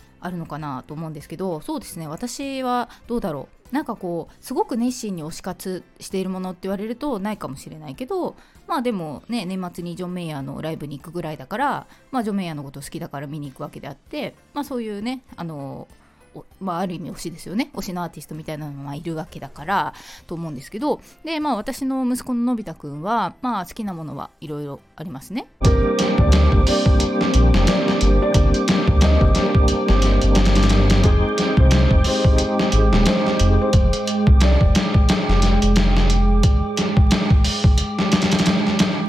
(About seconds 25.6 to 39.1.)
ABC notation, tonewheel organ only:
X:1
M:4/4
L:1/8
Q:"Swing 16ths" 1/4=89
K:Gphr
V:1 name="Tonewheel organ"
[G,B,DG]3 [G,B,DG]4- [G,B,DG] | [G,B,DG]3 [G,B,DG]4- [G,B,DG] | [A,CEg]3 [A,CEG]4- [A,CEG] | z8 |
z8 |]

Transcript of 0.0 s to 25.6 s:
あるのかなと思うんですけどそうですね私はどうだろう。なんかこうすごく熱心に推し活しているものって言われるとないかもしれないけどまあでもね年末にジョン・メイヤーのライブに行くぐらいだからまあジョン・メイヤーのこと好きだから見に行くわけであってまあそういうねあのまあ、ある意味推しですよね。推しのアーティストみたいなのがいるわけだからと思うんですけどでまあ私の息子ののび太くんはまあ好きなものはいろいろありますね。